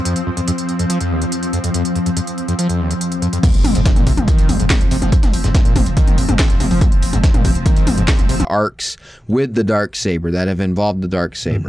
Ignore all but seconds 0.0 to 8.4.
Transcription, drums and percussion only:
0.05 closed hi-hat medium
0.16 closed hi-hat medium
0.37 closed hi-hat medium
0.48 closed hi-hat medium
0.58 closed hi-hat medium
0.69 closed hi-hat soft
0.79 closed hi-hat medium
0.90 closed hi-hat medium
1.01 closed hi-hat soft
1.22 closed hi-hat soft
1.32 closed hi-hat medium
1.43 closed hi-hat soft
1.53 closed hi-hat medium
1.64 closed hi-hat medium
1.74 closed hi-hat medium
1.85 closed hi-hat medium
1.96 closed hi-hat soft
2.06 closed hi-hat soft
2.17 closed hi-hat medium
2.27 closed hi-hat soft
2.38 closed hi-hat soft
2.48 closed hi-hat soft
2.59 closed hi-hat medium
2.69 closed hi-hat soft
2.91 closed hi-hat soft
3.01 closed hi-hat medium
3.12 closed hi-hat soft
3.22 closed hi-hat soft
3.33 closed hi-hat medium
3.43 kick loud
3.43 closed hi-hat medium
3.43 mid tom medium
3.43 crash loud
3.54 closed hi-hat medium
3.64 closed hi-hat medium
3.64 open hi-hat loud
3.64 mid tom loud
3.75 closed hi-hat soft
3.75 closed hi-hat medium
3.85 kick loud
3.85 snare loud
3.85 closed hi-hat medium
3.96 closed hi-hat medium
3.96 mid tom medium
4.07 kick medium
4.07 closed hi-hat medium
4.07 open hi-hat loud
4.17 closed hi-hat soft
4.17 mid tom medium
4.28 kick loud
4.28 closed hi-hat medium
4.38 closed hi-hat soft
4.38 closed hi-hat medium
4.49 closed hi-hat medium
4.49 open hi-hat loud
4.49 mid tom medium
4.60 closed hi-hat medium
4.70 kick loud
4.70 snare loud
4.70 closed hi-hat medium
4.70 mid tom medium
4.81 closed hi-hat medium
4.91 closed hi-hat medium
4.91 open hi-hat loud
5.02 closed hi-hat medium
5.02 mid tom medium
5.12 kick loud
5.12 closed hi-hat medium
5.23 snare soft
5.23 closed hi-hat medium
5.23 mid tom medium
5.33 closed hi-hat medium
5.33 open hi-hat loud
5.44 snare soft
5.44 closed hi-hat medium
5.55 kick loud
5.55 snare loud
5.55 closed hi-hat medium
5.55 mid tom medium
5.65 closed hi-hat medium
5.76 kick medium
5.76 closed hi-hat medium
5.76 open hi-hat loud
5.76 mid tom medium
5.86 closed hi-hat medium
5.86 closed hi-hat soft
5.97 kick loud
5.97 closed hi-hat medium
6.07 closed hi-hat medium
6.07 mid tom medium
6.18 closed hi-hat medium
6.18 open hi-hat loud
6.29 closed hi-hat medium
6.29 mid tom medium
6.39 kick loud
6.39 snare loud
6.39 closed hi-hat medium
6.39 open hi-hat medium
6.50 closed hi-hat medium
6.60 closed hi-hat medium
6.60 open hi-hat loud
6.60 mid tom medium
6.71 closed hi-hat soft
6.71 open hi-hat medium
6.81 kick loud
6.81 closed hi-hat medium
6.81 mid tom medium
6.92 closed hi-hat medium
7.02 closed hi-hat medium
7.02 open hi-hat loud
7.13 closed hi-hat medium
7.13 closed hi-hat soft
7.13 mid tom medium
7.24 kick loud
7.24 snare loud
7.24 closed hi-hat medium
7.34 closed hi-hat medium
7.34 mid tom medium
7.45 kick medium
7.45 closed hi-hat medium
7.45 open hi-hat loud
7.55 closed hi-hat medium
7.66 kick loud
7.66 closed hi-hat medium
7.66 mid tom medium
7.76 closed hi-hat medium
7.76 closed hi-hat soft
7.87 closed hi-hat medium
7.87 open hi-hat loud
7.87 mid tom medium
7.98 closed hi-hat medium
8.08 kick loud
8.08 snare loud
8.08 closed hi-hat medium
8.19 closed hi-hat medium
8.19 mid tom medium
8.29 closed hi-hat medium
8.29 open hi-hat loud
8.40 closed hi-hat medium
8.40 mid tom medium

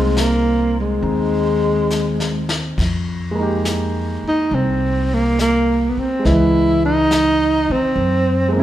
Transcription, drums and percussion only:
0.17 snare soft
0.17 hi-hat pedal soft
1.03 brush sweep soft
1.90 snare soft
1.90 hi-hat pedal soft
2.20 snare soft
2.49 snare medium
2.78 brush sweep soft
2.78 kick medium
2.78 snare soft
2.78 ride medium
3.65 snare soft
3.65 hi-hat pedal soft
4.53 brush sweep soft
5.39 snare soft
5.39 hi-hat pedal soft
6.25 brush sweep soft
6.25 snare soft
7.11 snare soft
7.11 hi-hat pedal soft
7.97 brush sweep soft

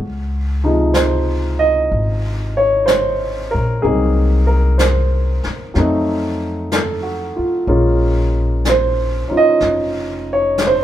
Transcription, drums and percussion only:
0.94 brush sweep soft
0.94 snare soft
0.94 hi-hat pedal soft
1.91 brush sweep soft
2.87 brush sweep soft
2.87 snare soft
2.87 hi-hat pedal soft
3.83 brush sweep soft
4.79 brush sweep soft
4.79 snare soft
4.79 hi-hat pedal soft
5.43 snare soft
5.75 brush sweep soft
5.75 snare soft
6.72 brush sweep soft
6.72 snare soft
6.72 hi-hat pedal soft
7.69 brush sweep soft
8.65 brush sweep soft
8.65 snare soft
8.65 hi-hat pedal soft
9.60 brush sweep soft
9.60 snare soft
10.58 brush sweep soft
10.58 snare soft
10.58 hi-hat pedal soft

